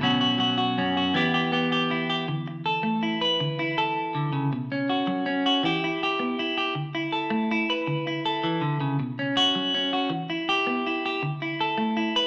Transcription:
0.01 B2 F#3 C#4 F#4
0.21 F#4
0.38 F#3 F#4
0.58 F#4
0.78 F#2 C#4
0.97 F#4
1.14 E3 B3 E4 G4
1.34 G4
1.52 B3 G4
1.72 G4
1.90 E4, muted clean electric guitar stroke
2.10 G4
2.28 D3
2.48 muted clean electric guitar stroke
2.66 A4
2.83 A3
3.03 E4
3.21 B4
3.40 D3
3.59 E4
3.78 A4
4.15 D3
4.33 C#3
4.53 B2
4.72 C#4
4.89 F#4
5.07 F#3
5.26 C#4
5.46 F#4
5.63 E3 E4 G4, muted clean electric guitar stroke
5.84 E4
6.03 G4
6.19 B3
6.39 E4
6.58 G4
6.75 D3
6.95 E4
7.12 A4
7.30 A3
7.51 E4
7.70 B4
7.87 D3
8.07 E4
8.26 A4
8.44 E3
8.61 D3
8.80 C#3
9.00 B2
9.19 C#4
9.37 F#4
9.55 F#3
9.74 C#4
9.93 F#4
10.10 E3
10.30 E4
10.49 G4
10.67 B3
10.87 E4
11.06 G4
11.23 D3
11.42 E4
11.61 A4
11.78 A3
11.97 E4
12.16 B4

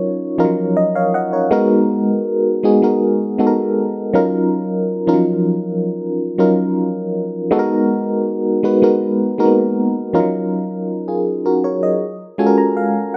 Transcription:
Already playing: F#3 C#4 D#4 F4 A#4 C#5
0.38 F3 C#4 D#4 F4 A#4
0.45 F#3
0.77 D#5
0.95 C#5 F5
1.14 D#5 F#5
1.33 A#4 C#5
1.51 G#3 B3 D#4 F#4 A#4
2.63 G#3 B3 D#4 F#4 G#4
2.82 G#3 B3 D#4 F#4 A#4
3.38 G#3 B3 D#4 F#4 A4
3.47 A#4
4.14 F#3 C#4 D#4 F4 A#4
5.07 F3 C#4 D#4 F4 A#4
5.14 F#3
6.38 F#3 C#4 D#4 F4 A#4
7.51 G#3 B3 D#4 F#4 A4
7.59 A#4
8.63 G#3 B3 D#4 F#4 B4
8.82 G#3 B3 D#4 F#4 A#4
9.38 G#3 A#3 D#4 F#4 A#4
9.45 B3
10.13 F3 C#4 D#4 F4 A#4
10.20 F#3
11.08 F4 G#4
11.46 F#4 A#4
11.64 A#4 C#5
11.83 D#5
12.38 G#3 C#4 F4 F#4 A4 G#5
12.47 A#4
12.58 A#5
12.77 F5

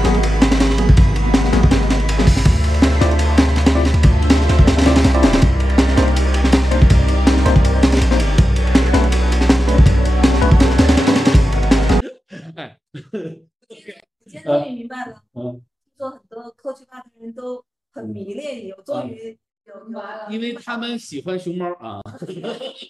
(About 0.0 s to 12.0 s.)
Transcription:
Already playing: G#3 A#3 B3 D#4 F#4 B5
0.04 G#1 F#3 A#3 B3 G#4, snare, ride
0.14 ride
0.23 ride
0.42 snare, ride
0.51 snare, ride
0.60 snare, ride
0.70 snare
0.78 F#3 A#3 B3 G#4, ride
0.89 kick
0.97 G#1 G#3 A#3 B3 D#4 F#4, kick, ride
1.16 ride
1.34 snare, ride
1.44 snare
1.53 G#1 F#3 A#3 B3 G#4, snare, ride
1.63 kick
1.71 snare, ride
1.81 snare
1.90 snare, ride
2.00 ride
2.09 ride
2.18 F#3 A#3 B3 G#4, snare
2.27 kick, open hi-hat
2.36 snare
2.45 D2 D4 F4 A4 C5 E5, kick, ride
2.64 ride
2.74 ride
2.82 snare, ride
2.92 snare
3.01 D2 C4 E4 F4 D5, snare, ride
3.11 ride
3.19 ride
3.37 snare, ride
3.47 snare
3.56 snare, ride
3.66 snare, ride
3.75 C4 E4 F4 D5, snare
3.85 snare, ride
3.94 D2 D4 F4 A4 C5 E5, ride
4.03 kick, ride
4.22 ride
4.30 snare, ride
4.41 snare
4.49 D2, snare, ride
4.59 kick
4.67 snare, ride
4.78 snare, ride
4.81 snare, ride
4.86 C4 E4 F4 D5, snare, ride
4.96 snare, ride
5.04 C2, snare, ride
5.14 C4 E4 F4 D5, ride
5.23 D1, snare, ride
5.33 snare, ride
5.42 C2 C4 D#4 G4 A#4 D5, kick, ride
5.60 ride
5.70 ride
5.78 snare, ride
5.88 snare
5.97 C2 A#3 D4 D#4 C5, snare, ride
6.08 ride
6.16 ride
6.34 ride
6.44 snare
6.52 snare, ride
6.63 snare
6.71 A#3 D4 D#4 C5, ride
6.82 kick
6.90 C2 C4 D#4 G4 A#4 D5, kick, ride
7.08 ride
7.27 snare, ride
7.37 snare
7.45 C2 A#3 D4 D#4 C5, snare, ride
7.56 kick
7.65 ride
7.83 snare, ride
7.92 snare, ride
7.97 snare, ride
8.01 A#1, ride
8.11 A#3 D4 D#4 C5, snare
8.20 G1, ride
8.38 B1 B3 D4 F#4 A4 C#5, kick, ride
8.56 ride
8.67 ride
8.75 snare, ride
8.85 snare
8.93 B1 A3 C#4 D4 B4, snare, ride
9.04 ride
9.12 ride
9.32 ride
9.41 snare
9.49 snare, ride
9.59 snare
9.68 A3 C#4 D4 B4, ride
9.78 kick
9.86 B1 B3 D4 F#4 A4 C#5, kick, ride
10.05 ride
10.23 snare, ride
10.33 snare
10.42 B1 A3 C#4 D4 B4, ride
10.51 kick
10.60 snare, ride
10.70 snare
10.78 D2, snare, ride
10.88 snare, ride
10.97 snare, ride
11.07 A3 C#4 D4 B4, snare, ride
11.16 snare, ride
11.25 snare, ride
11.34 G#1 G#3 B3 D#4 F#4 A#4, kick, ride
11.52 ride
11.63 ride
11.71 snare, ride
11.82 snare
11.89 G#1 F#3 A#3 B3 G#4, snare, ride

